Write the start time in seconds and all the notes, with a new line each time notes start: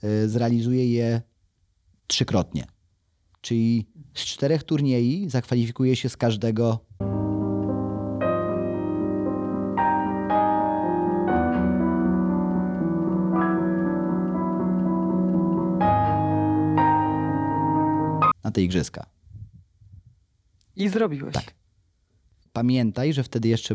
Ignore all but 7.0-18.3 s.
Already playing: G#1 G3
7.13 D#4
7.41 G3
7.68 C4
7.96 G3
8.21 F3 C5 D#5
8.48 G3
8.74 D#4
9.00 G3
9.26 C4
9.53 G3
9.77 D#4 G5 A#5
10.05 G3
10.30 D#4 D#5 G#5
10.59 G3
10.83 F3
11.06 G3
11.28 E2 D5 F#5
11.55 F#3
11.80 E4
12.05 F#3
12.29 D4
12.55 F#3
12.80 E3
13.07 F#3
13.32 E4 F#5 D6
13.38 E6 G#6
13.57 F#3
13.84 D4
14.09 F#3
14.34 E4
14.60 F#3
14.85 E4
15.10 F#3
15.33 E3
15.57 F#3
15.81 G#1 D#5 G#5
16.06 D#3
16.31 D#4
16.56 D#3
16.78 C4 G5 A#5
17.04 D#3
17.28 C#3
17.51 D#3
17.76 D#4
17.99 D#3
18.22 C4 C6 D#6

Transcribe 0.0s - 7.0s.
zrealizuję je trzykrotnie. Czyli z czterech turniej zakwalifikuję się z każdego